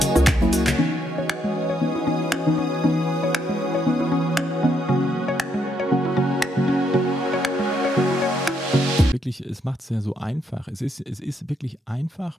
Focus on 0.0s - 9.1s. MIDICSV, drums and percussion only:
0, 0, Header, 1, 2, 480
1, 0, Start_track
1, 0, Tempo, 512821
1, 734, Time_signature, 4, 2, 24, 8
1, 8536, End_track
2, 0, Start_track
2, 0, Title_t, "Drums"
2, 14, Note_on_c, 9, 46, 106
2, 14, Note_on_c, 9, 63, 68
2, 16, Note_on_c, 9, 54, 72
2, 17, Note_on_c, 9, 69, 84
2, 108, Note_off_c, 9, 46, 0
2, 108, Note_off_c, 9, 63, 0
2, 110, Note_off_c, 9, 54, 0
2, 110, Note_off_c, 9, 69, 0
2, 149, Note_on_c, 9, 69, 48
2, 242, Note_off_c, 9, 69, 0
2, 251, Note_on_c, 9, 38, 113
2, 252, Note_on_c, 9, 26, 119
2, 254, Note_on_c, 9, 36, 114
2, 254, Note_on_c, 9, 39, 107
2, 254, Note_on_c, 9, 54, 80
2, 257, Note_on_c, 9, 69, 35
2, 345, Note_off_c, 9, 38, 0
2, 346, Note_off_c, 9, 26, 0
2, 347, Note_off_c, 9, 36, 0
2, 348, Note_off_c, 9, 39, 0
2, 348, Note_off_c, 9, 54, 0
2, 351, Note_off_c, 9, 69, 0
2, 380, Note_on_c, 9, 63, 91
2, 389, Note_on_c, 9, 42, 47
2, 474, Note_off_c, 9, 63, 0
2, 483, Note_off_c, 9, 42, 0
2, 494, Note_on_c, 9, 46, 89
2, 495, Note_on_c, 9, 54, 65
2, 497, Note_on_c, 9, 69, 84
2, 588, Note_off_c, 9, 46, 0
2, 588, Note_off_c, 9, 54, 0
2, 591, Note_off_c, 9, 69, 0
2, 623, Note_on_c, 9, 42, 41
2, 626, Note_on_c, 9, 39, 77
2, 629, Note_on_c, 9, 69, 47
2, 717, Note_off_c, 9, 42, 0
2, 720, Note_off_c, 9, 39, 0
2, 723, Note_off_c, 9, 69, 0
2, 1212, Note_on_c, 9, 26, 118
2, 1306, Note_off_c, 9, 26, 0
2, 2172, Note_on_c, 9, 26, 113
2, 2266, Note_off_c, 9, 26, 0
2, 3132, Note_on_c, 9, 26, 115
2, 3226, Note_off_c, 9, 26, 0
2, 4092, Note_on_c, 9, 26, 113
2, 4186, Note_off_c, 9, 26, 0
2, 5052, Note_on_c, 9, 26, 115
2, 5145, Note_off_c, 9, 26, 0
2, 6012, Note_on_c, 9, 26, 110
2, 6105, Note_off_c, 9, 26, 0
2, 6972, Note_on_c, 9, 26, 112
2, 7065, Note_off_c, 9, 26, 0
2, 7932, Note_on_c, 9, 26, 109
2, 8025, Note_off_c, 9, 26, 0
2, 8406, Note_on_c, 9, 54, 79
2, 8413, Note_on_c, 9, 36, 112
2, 8416, Note_on_c, 9, 69, 34
2, 8500, Note_off_c, 9, 54, 0
2, 8507, Note_off_c, 9, 36, 0
2, 8510, Note_off_c, 9, 69, 0
2, 8536, End_track
0, 0, End_of_file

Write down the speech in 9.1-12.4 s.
wirklich, es macht es ja so einfach. Es ist, es ist wirklich einfach,